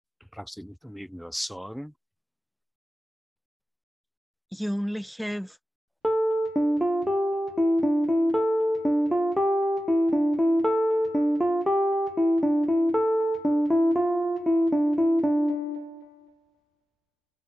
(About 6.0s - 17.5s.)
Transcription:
\new Staff \with { instrumentName = "Tine electric piano" } { \time 9/8 \key d \minor \tempo 4. = 78 a'4 d'8 f'8 g'4 e'8 d'8 e'8 | a'4 d'8 f'8 g'4 e'8 d'8 e'8 | a'4 d'8 f'8 g'4 e'8 d'8 e'8 | a'4 d'8 e'8 f'4 e'8 d'8 e'8 |
d'8 r1 | }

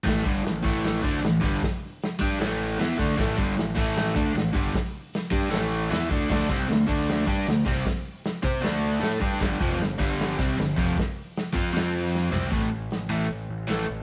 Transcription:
<<
  \new Staff \with { instrumentName = "Overdriven electric guitar" } { \clef bass \time 4/4 \key a \minor \tempo 4 = 154 <a, e a>8 <g, d g>8 <a, e>8 <a, e a>4 <d a d'>8 <a, e>8 <g, d g>8 | r4. <g d' g'>8 <a, e a>4 <e b e'>8 <d a d'>8 | <a, e a>8 <g, d g>8 <a, e>8 <a, e a>4 <d a d'>8 <a, e>8 <g, d g>8 | r4. <g d' g'>8 <a, e a>4 <e b e'>8 <d a d'>8 |
<d a d'>8 <c g c'>8 <d a>8 <d a d'>4 <g d' g'>8 <d a>8 <c g c'>8 | r4. <c' g' c''>8 <d a d'>4 <a e' a'>8 <g d' g'>8 | <g, d g>8 <f, c f>8 <g, d>8 <g, d g>4 <c g c'>8 <g, d>8 <f, c f>8 | r4. <f c' f'>8 <f c' f'>4. <c g c'>8 |
<a, e a>8 r4 <a, e a>8 r4 <a, e a>8 r8 | }
  \new Staff \with { instrumentName = "Picked electric bass" } { \clef bass \time 4/4 \key a \minor a,,8 g,,8 a,,8 a,,4 d,8 a,,8 g,,8 | r4. g,8 a,,4 e,8 d,8 | a,,8 g,,8 a,,8 a,,4 d,8 a,,8 g,,8 | r4. g,8 a,,4 e,8 d,8 |
d,8 c,8 d,8 d,4 g,8 d,8 c,8 | r4. c8 d,4 a,8 g,8 | g,,8 f,,8 g,,8 g,,4 c,8 g,,8 f,,8 | r4. f,8 f,4. c,8 |
a,,4 a,,4 a,,8 a,,8 a,,8 a,,8 | }
  \new DrumStaff \with { instrumentName = "Drums" } \drummode { \time 4/4 <hho bd sn>8 bd8 <hho sn>8 bd8 <hho sn>8 bd8 <hho sn>8 bd8 | <hho bd sn>4 <hho sn>8 bd8 <hho sn>4 <hho sn>8 bd8 | <hho bd sn>8 bd8 <hho sn>8 bd8 <hho sn>8 bd8 <hho sn>8 bd8 | <hho bd sn>4 <hho sn>8 bd8 <hho sn>4 <hho sn>8 bd8 |
<cymc bd sn>8 bd8 <hho sn>8 bd8 <hho sn>8 bd8 <hho sn>8 bd8 | <hho bd sn>4 <hho sn>8 bd8 <hho sn>4 <hho sn>8 bd8 | <hho bd sn>8 bd8 <hho sn>8 bd8 <hho sn>8 bd8 <hho sn>8 bd8 | <hho bd sn>4 <hho sn>8 bd8 <hho sn>4 sn8 tomfh8 |
<hho bd>4 <hho sn>4 hho4 <hho sn>4 | }
>>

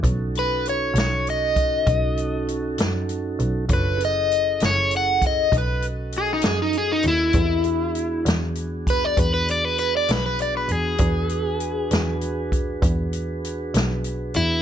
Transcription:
<<
  \new Staff \with { instrumentName = "Overdriven electric guitar" } { \time 12/8 \key b \mixolydian \tempo 4. = 66 r8 b'8 cis''8 cis''8 dis''2 r2 | b'8 dis''4 cis''8 fis''8 dis''8 b'8 r8 gis'16 dis'16 gis'16 dis'16 gis'16 dis'16 e'8~ | e'4. r4 b'16 d''16 b'16 b'16 d''16 b'16 b'16 d''16 b'16 b'16 d''16 b'16 gis'8~ | gis'2~ gis'8 r2. e'8 | }
  \new Staff \with { instrumentName = "Tonewheel organ" } { \time 12/8 \key b \mixolydian <cis' dis' fis' a'>1. | <d' eis' a' cis''>8 <cis' e' gis' a'>2~ <cis' e' gis' a'>8 <cis' fis' a' dis''>2. | <c' g' a' dis''>8 <b d' fis' gis'>1~ <b d' fis' gis'>4. | <d' fis' gis' b'>1. | }
  \new Staff \with { instrumentName = "Double bass" } { \clef bass \time 12/8 \key b \mixolydian b,,4. b,,4. b,,4. fis,4 b,,8 | fis,,4. fis,,4. b,,4. fis,4 dis,8 | e,4. e,4. e,4. b,,4 e,8 | e,4. e,4. e,4. b,,4 e,8 | }
  \new DrumStaff \with { instrumentName = "Drums" } \drummode { \time 12/8 <hh bd>8 hh8 hh8 <hh sn>8 hh8 <hh bd>8 <hh bd>8 hh8 hh8 <hh sn>8 hh8 hh8 | <hh bd>8 hh8 hh8 <hh sn>8 hh8 <hh bd>8 <hh bd>8 hh8 hh8 <hh sn>8 hh8 hh8 | <hh bd>8 hh8 hh8 <hh sn>8 hh8 <hh bd>8 <hh bd>8 hh8 hh8 <hh sn>8 hh8 hh8 | <hh bd>8 hh8 hh8 <hh sn>8 hh8 <hh bd>8 <hh bd>8 hh8 hh8 <hh sn>8 hh8 hh8 | }
>>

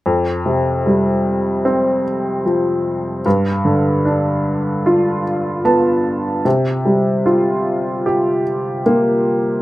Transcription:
\new Staff \with { instrumentName = "Upright piano" } { \clef bass \time 4/4 \key f \major \tempo 4 = 75 f,8 c8 g4 c'4 f4 | g,8 d8 d'4 f'4 <b a''>4 | c8 g8 f'4 g'4 bes4 | }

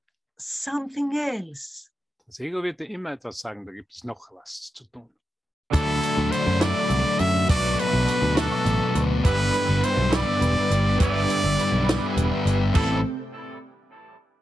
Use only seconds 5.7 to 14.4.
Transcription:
<<
  \new Staff \with { instrumentName = "String machine" } { \time 6/8 \key d \mixolydian \tempo 4. = 69 << { <fis'' e'''>2. | <a'' d'''>2. | <g'' e'''>2.~ | <g'' e'''>2. |
<c' a' g''>8 r2 r8 | } \\ { d''2. | b'2.~ | b'2.~ | b'2. |
r2. | } >> }
  \new Staff \with { instrumentName = "Trumpet" } { \time 6/8 \key d \mixolydian a'4 c''8 d''4 e''8 | d''8 b'4 a'4 r8 | b'4 c''8 d''4. | d''2 r4 |
a'8 r2 r8 | }
  \new Staff \with { instrumentName = "Clean electric guitar" } { \clef bass \time 6/8 \key d \mixolydian <d fis a d' e'>4. <d fis a d' e'>4. | <b, fis a d' fis'>4. <b, fis a d' fis'>4. | <g, d e g b e'>4. <g, d e g b e'>4. | <g, d e g b e'>4. <g, d e g b e'>4. |
<a, e g c' e'>8 r2 r8 | }
  \new Staff \with { instrumentName = "Distorted electric guitar" } { \clef bass \time 6/8 \key d \mixolydian <d fis a d'>2. | <b, fis b d'>2. | <g, d g b d'>2. | <g, d g b d'>2. |
<a, e a c' e'>8 r2 r8 | }
  \new Staff \with { instrumentName = "Picked electric bass" } { \clef bass \time 6/8 \key d \mixolydian d,8 r16 d,16 r16 fis,8 r16 c,16 r16 fis,8 | b,,8 r16 b,,16 r16 d,8 r16 a,,16 r16 d,8 | g,,8 r16 g,,16 r16 b,,8 r16 e,,16 r16 g,,8 | g,,8 r16 g,,16 r16 b,,8 r16 e,,16 r16 g,,8 |
a,,8 r2 r8 | }
  \new DrumStaff \with { instrumentName = "Drums" } \drummode { \time 6/8 <hh bd>8 hh8 hh8 <hh sn>8 hh8 hh8 | <hh bd>8 hh8 hh8 <hh sn>8 hh8 hh8 | <hh bd>8 hh8 hh8 <hh sn>8 hh8 hh8 | <hh bd>8 hh8 hh8 <hh sn>8 hh8 hh8 |
<cymc bd>4. r4. | }
>>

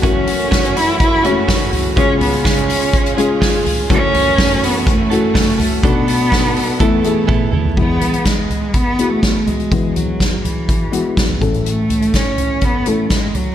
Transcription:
<<
  \new Staff \with { instrumentName = "Clean electric guitar" } { \time 4/4 \key e \mixolydian \tempo 4 = 124 <fis, cis e a cis' fis'>8 <e a cis' fis'>8 <fis, cis e a cis' fis'>8 <e a cis' fis'>4 <e a cis' fis'>8 <fis, cis e a cis' fis'>8 <e a cis' fis'>8 | <cis gis cis' eis' gis'>8 <cis' eis' gis'>8 <cis gis cis' eis' gis'>8 <cis' eis' gis'>4 <cis' eis' gis'>8 <cis gis cis' eis' gis'>8 <cis' eis' gis'>8 | <fis, cis e a cis' a'>8 <e a cis' a'>8 <fis, cis e a cis' a'>8 <e a cis' a'>4 <e a cis' a'>8 <fis, cis e a cis' a'>8 <e a cis' a'>8 | <b, fis a d' a'>8 <a d' a'>8 <b, fis a d' a'>8 <a d' a'>8 <e b e' a'>8 <b e' a'>8 <e b e' a'>8 <b e' a'>8 |
r1 | r1 | r1 | }
  \new Staff \with { instrumentName = "Felt piano" } { \time 4/4 \key e \mixolydian <a cis' e' fis'>4. r4 <gis a cis' e' fis'>4. | <gis cis' eis' gis'>4. r4 <gis cis' eis' gis'>4. | <a cis' e' fis'>4. r4 <a cis' e' fis'>4. | <a b d' fis'>4. r8 <a b e' a'>8 <a b e' gis'>4. |
<gis b e' gis'>4. r4 <b e' fis' gis'>4. | <gis b e' b'>4. r4 <gis b e' fis'>4 <a cis' e' a'>8~ | <a cis' e' a'>4 r4. <a cis' e' a'>4. | }
  \new Staff \with { instrumentName = "Felt piano" } { \clef bass \time 4/4 \key e \mixolydian <fis,, fis,>1 | <cis, cis>1 | <fis,, fis,>1 | <b,, b,>2 <e, e>2 |
<e, e>1 | <e, e>2.~ <e, e>8 <a,, a,>8~ | <a,, a,>2.~ <a,, a,>8 r8 | }
  \new Staff \with { instrumentName = "Cello" } { \time 4/4 \key e \mixolydian cis'4. e'8 e'8 cis'4 r8 | cis'8 b8 cis'2 r4 | cis'4. b8 a8 a4. | b2 a4. r8 |
b4 gis4 b8. a8. gis8~ | gis8 fis4 e2 r8 | a4 cis'4 b8 a8 gis8 fis8 | }
  \new Staff \with { instrumentName = "String section" } { \time 4/4 \key e \mixolydian << { fis'1 | eis'1 | fis'1 | d'2 e'2 |
r1 | r1 | r1 | } \\ { <e a>1 | <cis gis>1 | <e a>1 | <b, a>1 |
r1 | r1 | r1 | } >> }
  \new DrumStaff \with { instrumentName = "Drums" } \drummode { \time 4/4 <hho hhp bd>8 <hho hhp>16 hho16 <hho hhp bd sn>16 hhp16 <hho hhp>8 <hho hhp bd>8 <hho hhp>8 <hho hhp bd sn>8 <hho hhp tomfh>8 | <hho hhp bd>8 <hho hhp tomfh>16 hho16 <hho hhp bd sn>16 hhp16 <hho hhp>16 hho16 <hho hhp bd>16 hhp16 <hho hhp>8 <hho hhp bd sn>8 <hho hhp tomfh>8 | <hho hhp bd>8 <hho hhp tomfh>8 <hho hhp bd sn>8 <hho hhp>8 <hho hhp bd>8 <hho hhp>8 <hho hhp bd sn>8 <hho hhp tomfh>8 | <hho hhp bd>8 <hho hhp>8 <hho hhp bd sn>8 <hho hhp>8 <hho hhp bd>8 <hho hhp>8 <bd tommh>8 toml16 tomfh16 |
<cymc bd>8 <hh tomfh>16 hh16 <hh bd sn>8 <hh tomfh>8 <hh bd>8 hh8 <hh bd sn>8 <hh tomfh>16 hh16 | <hh bd>8 <hh tomfh>8 <hh bd sn>8 <hh tomfh>8 <hh bd>8 hh8 <hh bd sn>16 tomfh16 <hh bd tomfh>16 hh16 | hh8 <hh tomfh>16 hh16 <hh bd sn>8 <hh tomfh>8 <hh bd>8 hh8 <hh bd sn>8 <hh tomfh>8 | }
>>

